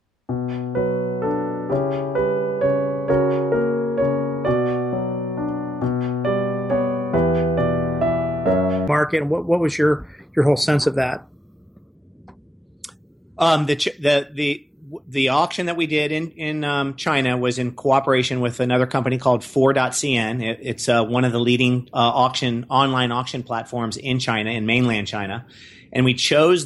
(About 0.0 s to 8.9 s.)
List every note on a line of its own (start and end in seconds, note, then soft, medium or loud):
0.29 1.67 B2 soft
0.75 1.68 F#3 soft
0.75 1.25 B4 soft
1.22 1.69 D4 soft
1.22 1.71 A4 soft
1.69 2.61 C#3 soft
1.69 3.05 C#4 soft
1.69 3.05 E4 soft
1.69 2.13 G4 soft
2.15 3.06 G3 soft
2.15 2.64 B4 medium
2.61 3.07 C#3 soft
2.61 3.07 C#5 medium
3.08 3.99 C#3 soft
3.08 4.42 F#4 soft
3.08 3.50 A#4 soft
3.08 3.55 C#5 medium
3.52 4.43 A#3 soft
3.52 4.00 A#4 medium
3.98 4.45 C#3 soft
3.98 4.46 C#5 medium
4.45 5.78 B2 soft
4.45 5.77 F#4 soft
4.45 5.43 D5 medium
4.93 5.79 F#3 soft
5.37 5.80 D4 soft
5.82 7.10 B2 soft
6.25 7.11 G3 soft
6.25 6.66 D5 medium
6.70 7.13 B3 soft
6.70 7.15 C#5 medium
7.13 8.42 E2 soft
7.13 8.43 E4 soft
7.13 8.42 G4 soft
7.13 7.54 B4 medium
7.57 8.44 B2 soft
7.57 8.03 D5 medium
8.01 8.45 E3 soft
8.01 8.43 E5 medium
8.46 8.88 F#2 soft
8.46 8.88 A#4 soft
8.46 8.88 C#5 soft
8.46 8.88 E5 medium